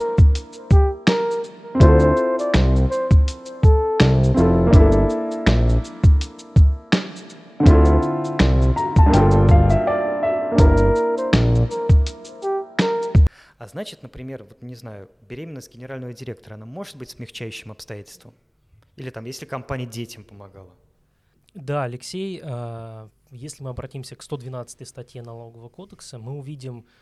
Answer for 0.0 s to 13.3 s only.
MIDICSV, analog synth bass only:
0, 0, Header, 1, 2, 480
1, 0, Start_track
1, 0, Tempo, 731707
1, 1185, Time_signature, 4, 2, 24, 8
1, 8704, End_track
2, 0, Start_track
2, 0, Title_t, "Analog synth bass"
2, 0, Program_c, 0, 38
2, 1188, Note_on_c, 0, 38, 114
2, 1392, Note_off_c, 0, 38, 0
2, 1672, Note_on_c, 0, 36, 84
2, 1874, Note_off_c, 0, 36, 0
2, 2630, Note_on_c, 0, 36, 86
2, 2833, Note_off_c, 0, 36, 0
2, 2869, Note_on_c, 0, 29, 86
2, 3072, Note_off_c, 0, 29, 0
2, 3105, Note_on_c, 0, 31, 104
2, 3310, Note_off_c, 0, 31, 0
2, 3584, Note_on_c, 0, 34, 81
2, 3789, Note_off_c, 0, 34, 0
2, 5029, Note_on_c, 0, 38, 115
2, 5232, Note_off_c, 0, 38, 0
2, 5511, Note_on_c, 0, 36, 80
2, 5713, Note_off_c, 0, 36, 0
2, 5993, Note_on_c, 0, 31, 111
2, 6399, Note_off_c, 0, 31, 0
2, 6945, Note_on_c, 0, 31, 104
2, 7150, Note_off_c, 0, 31, 0
2, 7431, Note_on_c, 0, 34, 84
2, 7633, Note_off_c, 0, 34, 0
2, 8704, End_track
0, 0, End_of_file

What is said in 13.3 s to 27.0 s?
А значит, например, вот не знаю, беременность генерального директора, она может быть смягчающим обстоятельством? Или там, если компания детям помогала? Да, Алексей, а, если мы обратимся к 112 статье налогового кодекса, мы увидим